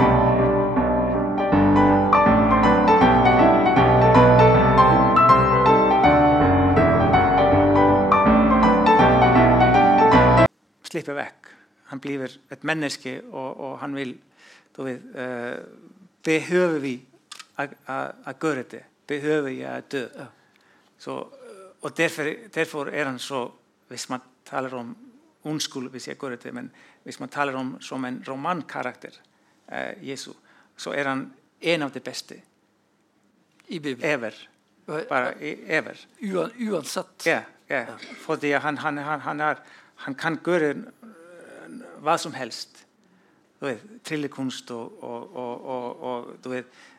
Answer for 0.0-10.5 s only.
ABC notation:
X:1
M:4/4
L:1/8
Q:"Swing" 1/4=160
K:G
V:1 name="Grand piano"
[dgb]6 z [Gdg]- | [Gdg] [Bgb]2 [dad']2 [cc'] [Bb] [Aa] | [Gg] [Ff] [Ee] [Ff] [Gg] [Aa] [Bb] [Aa]- | [Aa] [cgc']2 [ee'] [cc'] [Bb] [Aa] [Gg] |
[Fdf]4 [Ee] [Gg] [Ff] [Gdg]- | [Gdg] [Bgb]2 [dad']2 [cc'] [Bb] [Aa] | [Gg] [Ff] [Ee] [Ff] [Gg] [Aa] [Bb] [Ece] |]
V:2 name="Grand piano" clef=bass
[B,,,B,,]2 [G,DG]2 [B,,,B,,]2 [G,DG]2 | [G,,,G,,]2 [G,DG]2 [A,,,A,,]2 [F,CD]2 | [B,,,B,,]2 [G,D]2 [B,,,B,,]2 [B,,,B,,]2 | [C,,C,]2 [G,CE]2 [C,,C,]2 [G,C_E]2 |
[D,,D,]2 [F,,,F,,]2 [E,,,E,,]2 [F,,,F,,]2 | [G,,,G,,]2 [G,B,D]2 [A,,,A,,]2 [F,CD]2 | [B,,,B,,]2 [B,,,B,,]2 [G,D]2 [B,,,B,,]2 |]